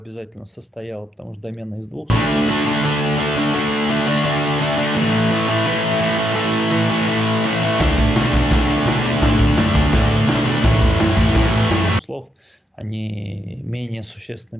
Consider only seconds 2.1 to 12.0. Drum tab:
CC |--------|--------|--------|--------|
RD |--------|--------|--------|--------|
SD |--------|--------|--------|--------|
BD |--------|--------|--------|--------|

CC |x-------|--------|--------|
RD |-xxxxxxx|xxxxxxxx|xxxxxxxx|
SD |o-o-o-o-|o-o-o-o-|o-o-o-o-|
BD |oo-oo---|oo-oo---|oo-oo---|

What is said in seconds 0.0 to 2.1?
обязательно состояло, потому что домены из двух